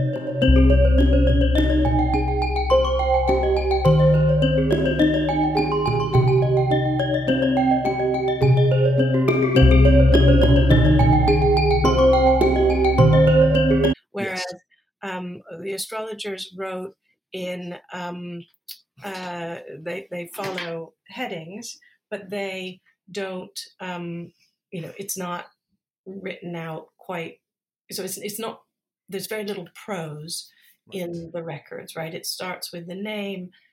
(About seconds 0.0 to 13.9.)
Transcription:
Already playing: C3 D#4
0.00 C#5
0.13 C5, kendang slap, kendang high
0.27 C#5, kendang slap
0.41 C4 C5, kendang high
0.47 C2
0.56 G#4, kendang slap
0.70 C#5, kendang slap
0.85 C5
0.98 C#4 C#5, kendang slap, kendang high
1.13 C5
1.27 C#5, kendang slap, kendang low
1.41 C5
1.55 D#4 D#5, kendang slap, kendang high, kendang low
1.70 C#5, kendang slap
1.85 G#5, kendang slap, kendang low
1.99 G5
2.13 C#4 G#4 G#5
2.28 G5
2.42 G#5, kendang slap
2.56 G5
2.70 C5 C6, kendang high
2.85 C#6, kendang slap
2.99 G5, kendang slap
3.14 G#5
3.28 C#4 G4 G5, kendang slap, kendang high
3.43 D#5
3.57 G#5, kendang slap
3.71 G5
3.85 D#3 C5 C6, kendang slap, kendang low
3.99 D#5, kendang slap
4.14 C5, kendang slap
4.29 C#5
4.42 C4 C#4 C5
4.58 G#4
4.71 C#5, kendang slap, kendang high
4.86 C5
4.99 D#4 D#5, kendang high
5.14 C#5, kendang slap
5.29 G#5, kendang slap
5.44 G5
5.55 C#4 G#4 G#5, kendang slap, kendang high
5.72 C6
5.86 G#5, kendang slap, kendang high, kendang low
6.00 C6
6.13 C3 G4 G5, kendang slap, kendang high, kendang low
6.28 G#5, kendang slap
6.42 D#5
6.57 G5
6.70 C#4 D#4 D#5
6.85 G5
7.00 C#5, kendang slap
7.14 D#5
7.27 C4 C5, kendang high
7.42 C#5, kendang slap
7.57 G5, kendang slap
7.71 D#5
7.84 C#4 G4 G5, kendang slap, kendang high
8.00 D#5
8.14 G5, kendang slap
8.28 D#5, kendang slap
8.41 C3 G#4 G#5, kendang slap, kendang low
8.57 D#5, kendang slap
8.71 C5, kendang slap
8.85 C#5
8.98 C4 C#4 C5
9.14 G4, kendang slap
9.28 G#4, kendang slap, kendang high
9.43 G4
9.55 C3 C4 C5, kendang high
9.62 C2
9.71 G#4, kendang slap
9.85 C#5, kendang slap
9.99 C5
10.12 C#4 C#5, kendang slap, kendang high
10.28 C5
10.42 C#5, kendang slap, kendang high, kendang low
10.56 C5
10.69 D#3 D#4 D#5, kendang slap, kendang high, kendang low
10.85 C#5, kendang slap
10.99 G#5, kendang slap, kendang low
11.13 G5
11.28 C#4 G#4 G#5
11.42 G5
11.57 G#5, kendang slap
11.71 G5
11.84 C4 C5 C6, kendang high
11.99 C#6, kendang slap
12.13 G5, kendang slap
12.27 G#5
12.41 C#4 G4 G5, kendang slap, kendang high
12.56 D#5
12.70 G#5, kendang slap
12.85 G5
12.98 D#3 C4 C5 C6, kendang slap, kendang low
13.13 D#5, kendang slap
13.27 C5, kendang slap
13.42 C#5
13.54 C4 C#4 C5
13.70 G#4
13.84 C#5, kendang slap, kendang high

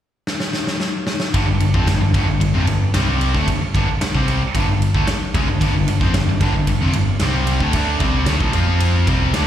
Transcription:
0.27 snare
0.40 snare
0.53 snare
0.67 snare
0.80 snare
1.07 snare
1.20 snare
1.34 G1 G2 D3, kick, ride
1.48 G1 G2 D3
1.60 G1 G2 D3, ride
1.74 F2 F3 C4, kick
1.87 G1 G2 D3, snare, ride
2.01 G1 G2 D3
2.14 G1 G2 D3, kick, ride
2.27 G1 G2 D3
2.40 G1 G2 D3, kick, ride
2.54 F1 F2 C3
2.67 G1 G2 D3, ride
2.94 C2 C3 G3 C4, snare, ride
3.21 ride
3.34 D2 D3 A3, kick, snare
3.48 G1 G2 D3, kick, ride
3.61 muted distorted electric guitar stroke, muted overdriven electric guitar stroke, muted picked electric bass stroke
3.75 G1 G2 D3, kick, ride
3.89 muted distorted electric guitar stroke, muted overdriven electric guitar stroke, muted picked electric bass stroke
4.01 muted overdriven electric guitar stroke, muted distorted electric guitar stroke, muted picked electric bass stroke, snare, ride
4.14 C2 C3 G3 C4, kick
4.28 ride
4.42 muted overdriven electric guitar stroke, muted distorted electric guitar stroke, muted picked electric bass stroke
4.54 G1 G2 D3, kick, ride
4.68 G1 G2 D3
4.82 ride
4.94 D2 D3 A3, kick
5.07 muted picked electric bass stroke, muted distorted electric guitar stroke, muted overdriven electric guitar stroke, snare, ride
5.34 C#2 C#3 G#3, kick, ride
5.48 G1 G2 D3
5.61 G1 G2 D3, kick, ride
5.75 G1 G2 D3
5.87 G1 G2 D3, ride
6.01 F2 F3 C4, kick, snare
6.14 G1 G2 D3, snare, ride
6.28 G1 G2 D3
6.41 G1 G2 D3, kick, ride
6.55 G1 G2 D3
6.67 G1 G2 D3, kick, ride
6.81 F1 F2 C3
6.93 G1 G2 D3, ride
7.20 C2 C3 G3 C4, snare, ride
7.47 ride
7.60 D2 D3 A3, kick
7.73 D2 D3 A3 D4, kick, ride
8.00 C2 C3 G3 C4, kick, ride
8.26 D2 D3 A3, snare, ride
8.40 A#1 A#2 F3, kick
8.53 F2 F3 C4 F4, ride
8.80 ride
9.07 C2 C3 G3 C4, kick, ride
9.34 D2 D3 A3 D4, snare, ride

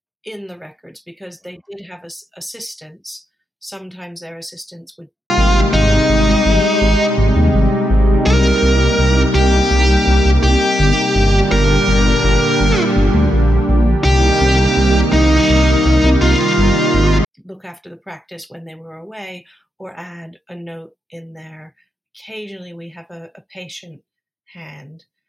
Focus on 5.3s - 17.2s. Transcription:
Already playing: C3 G3 F4
5.37 G#1 G#3 D#4 G4
5.73 G#1 D#4
6.09 G#1
6.45 G#1
6.81 G#1
7.18 G#1
7.36 D#2
7.54 G#1
7.90 G#1
8.26 C2 A#3 G4 A#4
8.62 C2
8.98 C2
9.34 C2 G4
9.71 C2
10.07 C2
10.25 C2
10.43 C2 G4
10.79 G1
11.15 G1 A#2 D3 G3 D4
11.51 G1 A#4
11.88 G1
12.24 G1
12.60 G1
12.96 G1
13.14 D2
13.32 A#1
13.68 A#1
14.04 C2 C3 D#3 G3 A#3 D#4 G4
14.41 C2
14.77 C2
15.13 C2 D#4
15.49 C2
15.85 C2
16.03 C2
16.21 C2 F4
16.58 G1
16.94 G#1 G#3

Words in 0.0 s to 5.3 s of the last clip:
in the records because they did have assistants. Sometimes their assistants would